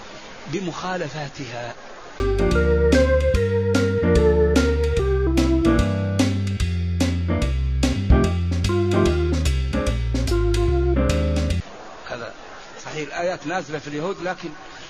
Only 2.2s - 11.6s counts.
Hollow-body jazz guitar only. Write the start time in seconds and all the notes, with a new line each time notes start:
2.39 F3 A#3 D4
4.03 F3 A#3 D4
5.65 E3 A#3 D4
7.28 E3 A#3 D4
8.10 F3 A3 D#4 G4
8.93 F3 A3 D#4 G4
9.73 G#3 C4 D4
10.96 G#3 C4 D4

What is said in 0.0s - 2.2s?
بمخالفاتها.